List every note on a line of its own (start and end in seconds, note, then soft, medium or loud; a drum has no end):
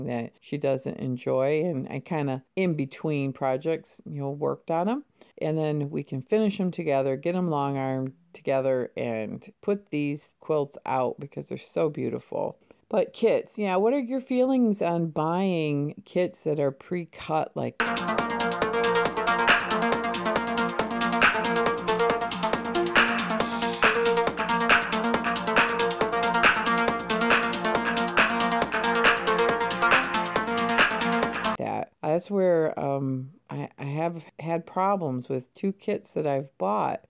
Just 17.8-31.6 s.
17.80 23.39 A#2 medium
17.80 23.39 F3 medium
17.86 17.96 A#1 medium
17.86 17.89 A#3 loud
17.86 closed hi-hat soft
17.86 shaker soft
17.97 18.08 A#1 loud
17.97 open hi-hat loud
17.97 shaker medium
18.08 18.10 A3 medium
18.08 closed hi-hat medium
18.08 shaker soft
18.18 18.25 A#3 medium
18.18 kick loud
18.18 closed hi-hat medium
18.18 shaker soft
18.30 18.40 A#1 medium
18.30 18.34 A#3 medium
18.30 closed hi-hat soft
18.40 18.51 A#1 loud
18.40 18.43 A#3 loud
18.40 open hi-hat loud
18.40 shaker medium
18.52 closed hi-hat soft
18.52 shaker soft
18.62 18.64 A3 medium
18.62 kick loud
18.62 closed hi-hat medium
18.62 shaker soft
18.73 18.83 A#1 medium
18.73 18.79 A#3 medium
18.73 closed hi-hat medium
18.73 shaker soft
18.84 18.95 A#1 loud
18.84 18.88 A#3 medium
18.84 open hi-hat loud
18.84 shaker medium
18.95 18.97 A#3 loud
18.95 open hi-hat medium
18.95 shaker soft
19.05 kick loud
19.05 closed hi-hat medium
19.05 shaker soft
19.17 19.27 A#1 medium
19.17 19.19 A3 medium
19.17 closed hi-hat medium
19.27 19.38 A#1 loud
19.27 19.33 A#3 medium
19.27 open hi-hat loud
19.27 shaker medium
19.38 19.42 A#3 medium
19.38 closed hi-hat medium
19.38 shaker soft
19.49 19.51 A#3 loud
19.49 kick loud
19.49 clap loud
19.49 closed hi-hat medium
19.49 shaker soft
19.60 19.70 A#1 medium
19.60 closed hi-hat soft
19.60 shaker soft
19.71 19.82 A#1 loud
19.71 19.73 A3 medium
19.71 open hi-hat loud
19.71 shaker medium
19.82 19.88 A#3 medium
19.82 closed hi-hat soft
19.82 shaker soft
19.92 19.96 A#3 medium
19.92 kick loud
19.92 closed hi-hat medium
19.92 shaker soft
20.04 20.13 A#1 medium
20.04 20.06 A#3 loud
20.04 closed hi-hat soft
20.14 20.25 A#1 loud
20.14 open hi-hat loud
20.14 shaker medium
20.25 20.28 A3 medium
20.25 closed hi-hat medium
20.25 shaker soft
20.36 20.42 A#3 medium
20.36 kick loud
20.36 closed hi-hat medium
20.36 shaker soft
20.47 20.57 A#1 medium
20.47 20.51 A#3 medium
20.47 closed hi-hat medium
20.47 shaker soft
20.57 20.69 A#1 loud
20.57 20.60 A#3 loud
20.57 open hi-hat loud
20.57 shaker medium
20.69 closed hi-hat medium
20.69 shaker soft
20.79 20.82 A3 medium
20.79 kick loud
20.79 closed hi-hat medium
20.79 shaker soft
20.91 21.00 A#1 medium
20.91 20.96 A#3 medium
20.91 closed hi-hat medium
21.01 21.12 A#1 loud
21.01 21.05 A#3 medium
21.01 open hi-hat loud
21.01 shaker medium
21.12 21.15 A#3 medium
21.12 closed hi-hat medium
21.12 shaker soft
21.23 kick loud
21.23 clap loud
21.23 closed hi-hat medium
21.23 shaker soft
21.34 21.44 A#1 medium
21.34 21.36 A3 medium
21.34 closed hi-hat medium
21.34 shaker soft
21.44 21.56 A#1 loud
21.44 21.51 A#3 medium
21.44 open hi-hat loud
21.44 shaker medium
21.56 21.60 A#3 medium
21.56 closed hi-hat medium
21.56 shaker soft
21.66 21.69 A#3 loud
21.66 kick loud
21.66 closed hi-hat medium
21.66 shaker soft
21.78 21.87 A#1 medium
21.78 closed hi-hat medium
21.88 21.99 A#1 loud
21.88 21.90 A3 medium
21.88 open hi-hat loud
21.88 shaker medium
21.99 22.05 A#3 medium
21.99 closed hi-hat medium
21.99 shaker soft
22.10 22.14 A#3 medium
22.10 kick loud
22.10 closed hi-hat medium
22.10 shaker soft
22.21 22.31 A#1 medium
22.21 22.23 A#3 loud
22.21 closed hi-hat medium
22.21 shaker soft
22.31 22.43 A#1 loud
22.31 open hi-hat loud
22.31 shaker medium
22.43 22.45 A3 medium
22.43 open hi-hat medium
22.43 shaker soft
22.53 22.59 A#3 medium
22.53 kick loud
22.53 closed hi-hat medium
22.53 swell medium
22.53 shaker soft
22.65 22.74 A#1 medium
22.65 22.68 A#3 medium
22.65 closed hi-hat medium
22.65 shaker soft
22.75 22.86 A#1 medium
22.75 22.77 F4 medium
22.75 open hi-hat loud
22.75 shaker medium
22.86 closed hi-hat medium
22.86 shaker soft
22.97 23.03 A#3 medium
22.97 kick loud
22.97 clap loud
22.97 closed hi-hat medium
22.97 shaker soft
23.08 23.18 A#1 medium
23.08 23.14 A#3 medium
23.08 closed hi-hat medium
23.08 shaker soft
23.18 23.30 A#1 loud
23.18 open hi-hat loud
23.18 shaker medium
23.30 23.34 A3 loud
23.30 closed hi-hat medium
23.30 shaker soft
23.40 31.55 A#2 medium
23.40 31.55 F3 medium
23.40 23.46 A#3 medium
23.40 kick loud
23.40 closed hi-hat medium
23.40 crash loud
23.40 shaker soft
23.52 23.61 A#1 medium
23.52 23.55 A#3 medium
23.52 closed hi-hat medium
23.62 23.73 A#1 loud
23.62 23.64 A#3 loud
23.62 open hi-hat loud
23.62 shaker medium
23.73 closed hi-hat medium
23.73 shaker soft
23.84 23.86 A3 medium
23.84 kick loud
23.84 clap loud
23.84 closed hi-hat medium
23.84 shaker soft
23.95 24.05 A#1 medium
23.95 24.01 A#3 medium
23.95 closed hi-hat medium
23.95 shaker soft
24.05 24.17 A#1 loud
24.05 24.10 A#3 medium
24.05 open hi-hat loud
24.05 shaker medium
24.17 24.19 A#3 loud
24.17 closed hi-hat medium
24.17 shaker soft
24.27 kick loud
24.27 closed hi-hat medium
24.27 shaker soft
24.39 24.48 A#1 medium
24.39 24.41 A3 medium
24.39 clap soft
24.39 closed hi-hat medium
24.49 24.60 A#1 medium
24.49 24.55 A#3 medium
24.49 open hi-hat loud
24.49 shaker medium
24.60 24.64 A#3 medium
24.60 closed hi-hat medium
24.60 shaker soft
24.71 24.73 A#3 loud
24.71 kick loud
24.71 clap loud
24.71 closed hi-hat medium
24.71 shaker soft
24.82 24.92 A#1 medium
24.82 closed hi-hat medium
24.82 shaker soft
24.92 25.04 A#1 loud
24.92 24.95 A3 medium
24.92 open hi-hat loud
24.92 shaker medium
25.04 25.09 A#3 medium
25.04 closed hi-hat medium
25.04 shaker soft
25.14 25.18 A#3 medium
25.14 kick loud
25.14 closed hi-hat medium
25.14 shaker soft
25.25 25.35 A#1 medium
25.25 25.28 A#3 loud
25.25 clap soft
25.25 closed hi-hat medium
25.36 25.47 A#1 loud
25.36 open hi-hat loud
25.36 shaker medium
25.47 25.49 A3 medium
25.47 closed hi-hat medium
25.47 shaker soft
25.58 25.64 A#3 medium
25.58 kick loud
25.58 clap loud
25.58 closed hi-hat medium
25.58 shaker soft
25.69 25.79 A#1 medium
25.69 25.73 A#3 medium
25.69 closed hi-hat medium
25.69 shaker soft
25.79 25.90 A#1 loud
25.79 25.82 A#3 loud
25.79 open hi-hat loud
25.79 shaker medium
25.91 open hi-hat medium
25.91 shaker soft
26.01 26.04 A3 medium
26.01 kick loud
26.01 closed hi-hat medium
26.01 shaker soft
26.12 26.22 A#1 medium
26.12 26.18 A#3 medium
26.12 closed hi-hat medium
26.23 26.34 A#1 medium
26.23 26.27 A#3 medium
26.23 open hi-hat loud
26.23 shaker medium
26.34 26.36 A#3 loud
26.34 closed hi-hat medium
26.34 shaker soft
26.44 kick loud
26.44 clap loud
26.44 closed hi-hat medium
26.44 shaker soft
26.56 26.66 A#1 medium
26.56 26.58 A3 medium
26.56 closed hi-hat medium
26.56 shaker soft
26.66 26.77 A#1 loud
26.66 26.72 A#3 medium
26.66 open hi-hat loud
26.66 shaker medium
26.78 26.81 A#3 medium
26.78 closed hi-hat medium
26.78 shaker soft
26.88 26.90 A#3 loud
26.88 kick loud
26.88 closed hi-hat medium
26.88 shaker soft
26.99 27.09 A#1 medium
26.99 closed hi-hat medium
27.10 27.21 A#1 loud
27.10 27.12 A3 medium
27.10 open hi-hat loud
27.10 shaker medium
27.21 27.27 A#3 medium
27.21 closed hi-hat medium
27.21 shaker soft
27.31 27.36 A#3 medium
27.31 kick loud
27.31 clap loud
27.31 closed hi-hat medium
27.31 shaker soft
27.43 27.53 A#1 medium
27.43 27.45 A#3 loud
27.43 closed hi-hat medium
27.43 shaker soft
27.53 27.64 A#1 medium
27.53 open hi-hat loud
27.53 shaker medium
27.65 27.67 A3 medium
27.65 closed hi-hat medium
27.65 shaker soft
27.75 27.81 A#3 medium
27.75 kick loud
27.75 closed hi-hat medium
27.75 shaker soft
27.86 27.96 A#1 medium
27.86 27.90 A#3 medium
27.86 clap soft
27.86 closed hi-hat medium
27.97 28.08 A#1 medium
27.97 27.99 A#3 loud
27.97 open hi-hat loud
27.97 shaker medium
28.08 closed hi-hat medium
28.08 shaker soft
28.18 28.21 A3 medium
28.18 kick loud
28.18 clap loud
28.18 closed hi-hat medium
28.18 shaker soft
28.30 28.40 A#1 medium
28.30 28.35 A#3 medium
28.30 closed hi-hat medium
28.30 shaker soft
28.40 28.51 A#1 loud
28.40 28.44 A#3 medium
28.40 open hi-hat loud
28.40 shaker medium
28.52 28.54 A#3 loud
28.52 closed hi-hat medium
28.52 shaker soft
28.62 kick loud
28.62 closed hi-hat medium
28.62 shaker soft
28.73 28.83 A#1 medium
28.73 28.76 A3 medium
28.73 clap soft
28.73 closed hi-hat medium
28.84 28.95 A#1 loud
28.84 28.90 A#3 medium
28.84 open hi-hat loud
28.84 shaker medium
28.95 28.99 A#3 medium
28.95 closed hi-hat soft
28.95 shaker soft
29.05 29.08 A#3 loud
29.05 kick loud
29.05 clap loud
29.05 closed hi-hat medium
29.05 shaker soft
29.17 29.27 A#1 medium
29.17 closed hi-hat medium
29.17 shaker soft
29.27 29.38 A#1 loud
29.27 29.30 A3 medium
29.27 open hi-hat loud
29.27 shaker medium
29.39 29.44 A#3 medium
29.39 open hi-hat medium
29.39 shaker soft
29.49 29.53 A#3 medium
29.49 kick loud
29.49 closed hi-hat medium
29.49 shaker soft
29.60 29.70 A#1 medium
29.60 29.63 A#3 loud
29.60 closed hi-hat medium
29.71 29.82 A#1 medium
29.71 open hi-hat loud
29.71 shaker medium
29.82 29.86 A#3 medium
29.82 closed hi-hat medium
29.82 shaker soft
29.92 29.97 C4 medium
29.92 kick loud
29.92 clap loud
29.92 closed hi-hat medium
29.92 shaker soft
30.04 30.13 A#1 medium
30.04 closed hi-hat medium
30.04 shaker soft
30.14 30.25 A#1 loud
30.14 30.17 A3 medium
30.14 open hi-hat loud
30.14 shaker medium
30.25 closed hi-hat medium
30.25 shaker soft
30.36 30.38 A3 medium
30.36 kick loud
30.36 closed hi-hat medium
30.36 shaker soft
30.47 30.57 A#1 medium
30.47 30.53 A#3 medium
30.47 closed hi-hat medium
30.58 30.69 A#1 loud
30.58 30.62 A#3 medium
30.58 open hi-hat loud
30.58 shaker medium
30.69 30.71 A#3 loud
30.69 closed hi-hat soft
30.69 shaker soft
30.79 kick loud
30.79 clap loud
30.79 closed hi-hat medium
30.79 shaker soft
30.91 31.00 A#1 medium
30.91 30.93 A3 medium
30.91 closed hi-hat medium
30.91 shaker soft
31.01 31.12 A#1 loud
31.01 31.07 A#3 medium
31.01 open hi-hat loud
31.01 shaker medium
31.12 31.16 A#3 medium
31.12 closed hi-hat soft
31.12 shaker soft
31.23 31.25 A#3 loud
31.23 kick loud
31.23 closed hi-hat medium
31.23 shaker soft
31.34 31.44 A#1 medium
31.34 clap soft
31.34 closed hi-hat soft
31.44 31.55 A#1 medium
31.44 31.47 A3 medium
31.44 open hi-hat loud
31.44 shaker medium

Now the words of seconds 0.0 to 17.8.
that she doesn't enjoy. And I kind of, in between projects, you know, worked on them. And then we can finish them together, get them long armed, together and put these quilts out because they're so beautiful. But kits, yeah, what are your feelings on buying kits that are pre cut like